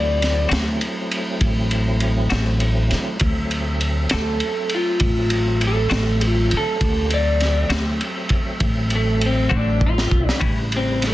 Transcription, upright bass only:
Already playing: D2
0.51 D2
1.41 A1
2.31 A1
2.92 D3
3.21 D2
4.13 D2
5.01 A1
5.91 A1
6.52 D3
6.82 D2
7.69 D2
8.61 A1
9.52 A1
10.12 B1
10.41 A1

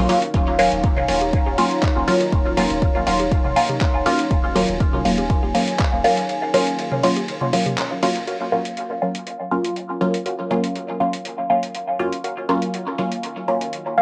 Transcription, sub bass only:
0.34 D#1
0.72 D#1
1.08 D#1
1.46 D#1
1.96 D#1
2.33 D#1
2.70 D#1
3.07 D#1
3.45 D#1
3.94 D#1
4.31 D#1
4.69 D#1
5.05 D#1
5.43 D#1
5.93 D#1

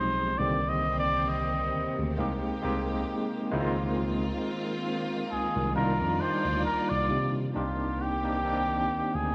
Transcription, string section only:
Already playing: A#2 G#3 D#4 G4
0.37 C3 G3 A#3 C4
2.17 G#3 G4
3.51 D#3 C4 F4
5.75 F4 D5
7.54 D#3 A#3 C4 G4

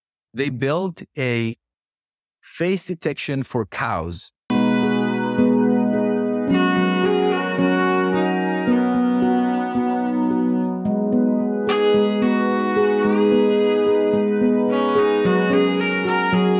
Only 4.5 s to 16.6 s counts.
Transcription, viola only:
Already playing: B4
6.50 F#4
7.05 G#4
7.32 F#4
7.59 F#4
8.15 D#4
8.71 B3
11.68 G#4
12.22 F#4
13.03 G#4
14.70 C#4
14.98 D#4
15.26 F#4
15.53 G#4
15.80 A#4
16.06 A#4
16.33 G#4

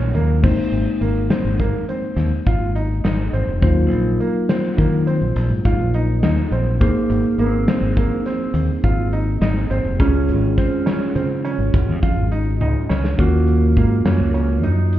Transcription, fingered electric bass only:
Already playing: A#1
0.14 D#2
0.44 G#1
0.72 G#1
1.01 G#1
1.45 G#1
2.16 D#2
2.46 G#1
3.04 G#1
3.33 G#1
3.47 F1
3.62 D#2
3.90 A#1
4.78 D#3
5.21 A#1
5.36 A#1
5.50 G#2
5.65 G#2
5.79 A#1
6.23 D#2
6.51 A#1
6.81 G#1
7.10 G#1
7.38 G#1
7.81 G#1
8.54 D#2
8.84 G#1
9.41 G#1
9.70 G#1
9.84 F1
10.00 C#2
10.28 G#1
11.16 C#3
11.58 G#1
11.74 G#1
11.88 F2
12.03 F2
12.17 G#1
12.61 C#2
12.90 C#2
13.19 D#2
13.77 G#2
14.05 F#2
14.20 C#2
14.63 F#2

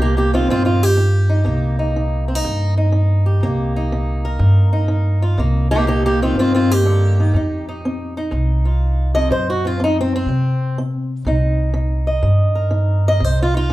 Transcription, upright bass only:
Already playing: C2
0.47 G2
1.45 C2
2.44 G2
3.40 C2
4.39 G2
5.37 C2
6.35 G2
7.34 F2
8.32 C2
9.30 F#2
10.26 C3
11.25 C2
12.22 G2
13.20 C2

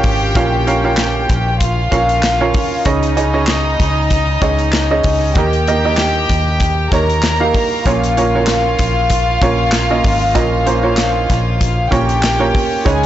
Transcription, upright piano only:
Already playing: C#4 F4 A#4 C#5 F5
0.36 A#2 C#4 F4 A#4 C#5 F5
0.67 C#4 F4 A#4 C#5 F5
0.84 C#4 F4 A#4 C#5 F5
1.92 C#4 F4 A#4 C#5 F5
2.41 C#4 F4 A#4 C#5 F5
2.85 C#3 C#4 D#4 G#4 C#5 D#5
3.17 C#4 D#4 G#4 C#5 D#5
3.34 C#4 D#4 G#4 C#5 D#5
4.42 C#4 D#4 G#4 C#5 D#5
4.91 C#4 D#4 G#4 C#5 D#5
5.36 D#3 A#3 D#4 G4 A#4 D#5
5.68 A#3 D#4 G4 A#4 D#5
5.85 A#3 D#4 G4 A#4 D#5
6.92 A#3 D#4 G4 A#4 C#5
7.40 A#3 D#4 G4 A#4 F5
7.86 A#2 A#3 C#4 F4 A#4 C#5
8.17 A#3 C#4 F4 A#4 C#5
8.35 A#3 C#4 F4 A#4 C#5
9.41 A#3 C#4 F4 A#4 C#5
9.90 A#3 C#4 F4 A#4 D#5
10.34 A#2 A#3 C#4 F4 A#4 D#5
10.66 A#3 C#4 F4 A#4 C5
10.83 A#3 C#4 F4 A#4 C#5
11.91 A#3 C#4 F4 A#4 C#5
12.39 A#3 C#4 F4 A#4 C#5
12.85 C#3 G#3 C#4 D#4 G#4 C#5

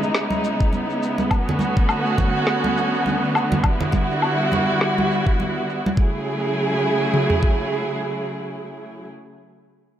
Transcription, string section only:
Already playing: C#3 G#3 B3 D#4 E4
1.30 D3 A3 C#4 F#4
3.64 G3 E4 F#4
5.98 C#3 F#3 A3 E4 G#4

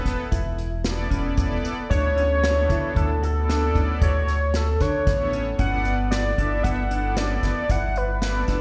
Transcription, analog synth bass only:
0.05 E1
0.32 E1
1.11 E1
1.38 E1
1.91 D2
2.69 D3
2.96 D2
3.75 D2
4.01 D2
4.80 D3
5.07 A1
5.59 G1
6.38 G1
6.64 G1
7.43 G1
7.69 G1
8.48 G1

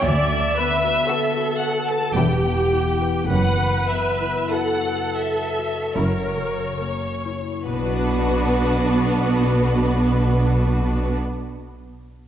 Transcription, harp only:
Already playing: F#3 F#4 F#5
0.07 D3
0.32 D4
0.58 B3
0.84 F#4
1.09 B4
1.37 F#4
1.63 F#5
1.90 B4
2.17 E3
2.45 B3
2.72 E4
3.01 B4
3.30 F#2
3.60 C#3
3.89 B3
4.21 E4
4.53 F#4
4.86 B4
5.22 E5
5.58 F#4
5.96 F#2
6.36 C#3
6.80 A#3
7.25 E4
7.65 B2
7.73 B3
7.80 D4
7.86 F#4
7.94 D5

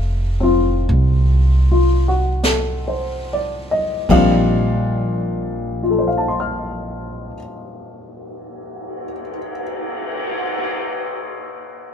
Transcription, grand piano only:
Already playing: F#3 A3 C4 D#4 A4 F5
0.40 C4 F4
1.71 F4
2.08 F#4
2.44 A4
2.88 C5
3.33 D5
3.71 D#5
4.09 A#2 F3 G3 C4 D4 F5
5.83 F4
5.90 A4
5.99 C5
6.08 F5
6.18 A5
6.28 C6
6.40 F6

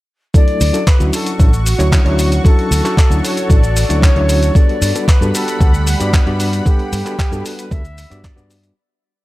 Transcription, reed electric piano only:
0.34 F#3 A3 D4 E4 A4
0.73 F#3 C#4 D4 E4 A4
0.99 F#3 C#4 D4 E4 F#4
1.39 F#3 C#4 D4 E4 A4
1.78 F#3 C#4 D4 E4 C#5
2.05 F#3 C#4 D4 E4 C#5
2.44 F#3 C#4 D4 E4 A4
2.84 F#3 C#4 D4 E4 A4
3.10 F#3 C#4 D4 E4 F#4
3.49 F#3 C#4 D4 E4 A4
3.90 F#3 C#4 D4 E4 C#5
4.16 F#3 C#4 D4 E4 C#5
4.55 G3 B3 D4 F#4 A4
4.95 G3 B3 D4 F#4 A4
5.21 G3 B3 D4 F#4 A4
5.61 G3 B3 D4 F#4 A4
6.00 G3 B3 D4 F#4 D5
6.26 G3 B3 D4 F#4 D5
6.65 G3 B3 D4 A4 F#5
7.05 G3 B3 D4 F#4 A4
7.32 G3 B3 D4 F#4 A4
7.71 G3 B3 D4 F#4 A4
8.10 G3 B3 D4 F#4 D5
8.36 G3 B3 D4 F#4 D5

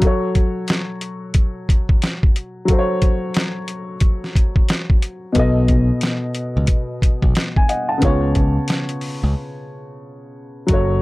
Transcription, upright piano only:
0.00 F#3 F#4
0.04 A4 C#5
2.65 F#3 F#4
2.70 A4 C5
2.79 C#5
5.32 B2 B3
5.37 A4 D#5
7.57 G#5
7.69 D#5 F#5
7.89 F#5 A5
7.98 C#3 B3
8.02 F4 C#5
10.66 F#3 F#4
10.71 A4 C#5

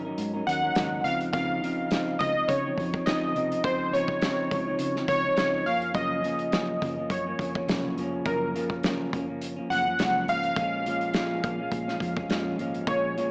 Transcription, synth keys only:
0.47 F#5
1.04 F5
1.33 F5
2.19 D#5
2.48 C#5
3.06 D#5
3.65 C5
3.93 C#5
5.08 C#5
5.66 F5
5.95 D#5
7.11 C#5
8.26 A#4
9.70 F#5
10.29 F5
12.88 C#5

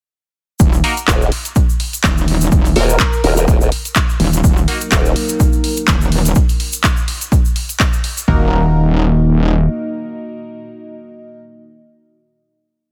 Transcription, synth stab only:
0.84 A#3 D#4 F#4 A#4
2.76 A#3 D#4 F#4 A#4
4.68 A#3 D#4 F#4 A#4
8.28 A#3 D#4 F#4 A#4

